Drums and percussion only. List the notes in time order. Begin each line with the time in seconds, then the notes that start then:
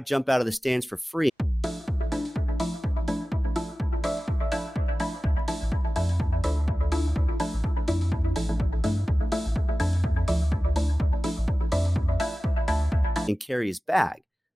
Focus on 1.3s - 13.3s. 1.40 kick
1.64 open hi-hat
1.88 kick
2.12 open hi-hat
2.25 open hi-hat
2.36 kick
2.60 open hi-hat
2.84 kick
3.08 open hi-hat
3.32 kick
3.56 open hi-hat
3.80 kick
4.04 open hi-hat
4.17 open hi-hat
4.28 kick
4.52 open hi-hat
4.76 kick
5.00 open hi-hat
5.24 kick
5.48 open hi-hat
5.72 kick
5.96 open hi-hat
6.09 open hi-hat
6.20 kick
6.44 open hi-hat
6.68 kick
6.92 open hi-hat
7.16 kick
7.40 open hi-hat
7.64 kick
7.88 open hi-hat
8.01 open hi-hat
8.12 kick
8.36 open hi-hat
8.60 kick
8.84 open hi-hat
9.08 kick
9.32 open hi-hat
9.56 kick
9.80 open hi-hat
9.93 open hi-hat
10.04 kick
10.28 open hi-hat
10.52 kick
10.76 open hi-hat
11.00 kick
11.24 open hi-hat
11.48 kick
11.72 open hi-hat
11.85 open hi-hat
11.96 kick
12.20 open hi-hat
12.44 kick
12.68 open hi-hat
12.92 kick
13.16 open hi-hat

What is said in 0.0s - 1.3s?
jump out of the stands for free